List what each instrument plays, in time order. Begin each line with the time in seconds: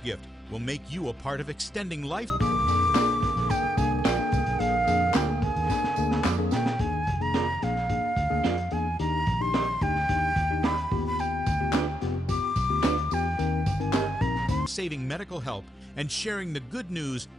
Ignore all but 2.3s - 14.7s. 2.40 fingered electric bass A#1, tine electric piano A#2 A#3 D4 G#4, tonewheel organ D3 A#3 G#4, flute D6, kick, closed hi-hat, tambourine
2.67 fingered electric bass F2, tine electric piano A#3 D4 G#4, closed hi-hat, tambourine
2.94 fingered electric bass A#1, clean electric guitar A#3 F4 G#4 D5, tine electric piano A#3 D4 G#4, snare, clap, closed hi-hat, tambourine
3.23 kick, snare, closed hi-hat
3.36 fingered electric bass A#1, snare, closed hi-hat
3.50 tine electric piano A#3 D4 G#4, flute G5, kick, closed hi-hat, tambourine
3.64 muted fingered electric bass stroke
3.77 fingered electric bass C2, tine electric piano A#3 D4 G#4, flute G#5, kick, closed hi-hat, tambourine
3.99 flute G#5
4.05 fingered electric bass A#1, clean electric guitar A#3 F4 G#4 D5, flute G5, snare, clap, closed hi-hat, tambourine
4.18 tine electric piano A#3 D4 G#4
4.32 fingered electric bass C2, kick, closed hi-hat, tambourine
4.46 fingered electric bass B1, closed hi-hat
4.59 fingered electric bass A#1, tine electric piano A#2 A#3 D4 G#4, flute F5, closed hi-hat
4.87 fingered electric bass F2, tine electric piano A#3 D4 G#4, closed hi-hat, tambourine
5.14 fingered electric bass D2, clean electric guitar A#3 F4 G#4 D5, tine electric piano A#3 D4 G#4, flute G5, snare, clap, closed hi-hat, tambourine
5.42 flute G#5, kick, closed hi-hat
5.56 fingered electric bass D#2, closed hi-hat
5.69 tine electric piano A#3 D4 G#4, kick, snare, tambourine
5.84 muted fingered electric bass stroke, snare
5.96 fingered electric bass D2, tine electric piano A#3 D4 G#4, tambourine
6.11 snare
6.24 fingered electric bass F2, clean electric guitar A#3 F4 G#4 D5, snare, clap, tambourine
6.38 tine electric piano A#3 D4 G#4
6.51 fingered electric bass A#2, flute G5, snare, tambourine
6.66 snare
6.79 fingered electric bass D#2, tine electric piano D#3 A#3 D4 G#4, flute G#5, kick, closed hi-hat
7.07 fingered electric bass F1, kick, closed hi-hat
7.20 tine electric piano A#3 D4 G#4, flute A#5, closed hi-hat
7.34 clean electric guitar A#3 F4 G#4 D5, snare, closed hi-hat
7.62 fingered electric bass A#1, tine electric piano A#3 D4 G#4, flute F5, snare, closed hi-hat
7.76 snare
7.90 tine electric piano A#3 D4 G#4, kick, closed hi-hat
8.17 fingered electric bass D2, kick, closed hi-hat
8.30 fingered electric bass D2, tine electric piano A#3 D4 G#4
8.44 fingered electric bass F2, clean electric guitar A#3 F4 G#4 D5, snare, closed hi-hat
8.58 closed hi-hat
8.71 fingered electric bass E2, tine electric piano A#3 D4 G#4, flute G#5, closed hi-hat
8.99 fingered electric bass D#2, tine electric piano D#3 D4 D#4 G4, flute A#5, closed hi-hat
9.27 fingered electric bass A#1, kick, closed hi-hat
9.41 tine electric piano D4 D#4 G4, flute C6
9.54 clean electric guitar A#3 D#4 G4 D5, snare, closed hi-hat
9.81 fingered electric bass D2, tine electric piano D4 D#4 G4, flute G5, kick, closed hi-hat
9.96 snare
10.09 fingered electric bass D#2, tine electric piano D4 D#4 G4, kick, closed hi-hat
10.36 fingered electric bass D#2, kick, closed hi-hat
10.51 tine electric piano D4 D#4 G4
10.63 clean electric guitar A#3 D#4 G4 D5, flute B5, snare, closed hi-hat
10.78 closed hi-hat
10.91 fingered electric bass D#2, tine electric piano D#3 A#3 F4 G4, kick, open hi-hat
10.98 tine electric piano B3
11.07 flute B5
11.19 flute G5, closed hi-hat, tambourine
11.46 fingered electric bass D2, kick, closed hi-hat, tambourine
11.60 tine electric piano B3 F4 G4
11.73 clean electric guitar D4 F4 B4 D5, snare, clap, closed hi-hat, tambourine
12.01 fingered electric bass F1, tine electric piano B3 F4 G4, snare, closed hi-hat
12.28 tine electric piano B3 F4 G4, flute D6, kick, closed hi-hat, tambourine
12.56 fingered electric bass B1, kick, closed hi-hat, tambourine
12.70 fingered electric bass D2, tine electric piano B3 F4 G4
12.83 fingered electric bass D2, clean electric guitar D4 F4 B4 D5, snare, clap, closed hi-hat, tambourine
12.98 closed hi-hat
13.11 fingered electric bass E2, tine electric piano B3 F4 G4, flute G5, open hi-hat, tambourine
13.39 fingered electric bass D#2, tine electric piano D#3 C4 D#4 A#4, closed hi-hat, tambourine
13.66 fingered electric bass G1, kick, closed hi-hat, tambourine
13.80 tine electric piano C4 D#4 A#4, flute G#5, closed hi-hat
13.93 clean electric guitar D#4 G4 A#4 D#5, snare, clap, closed hi-hat, tambourine
14.21 fingered electric bass A#1, tine electric piano C4 D#4 A#4, flute A#5, kick, closed hi-hat
14.35 snare
14.48 fingered electric bass D2, tine electric piano C4 D#4 C5, flute C6, kick, closed hi-hat, tambourine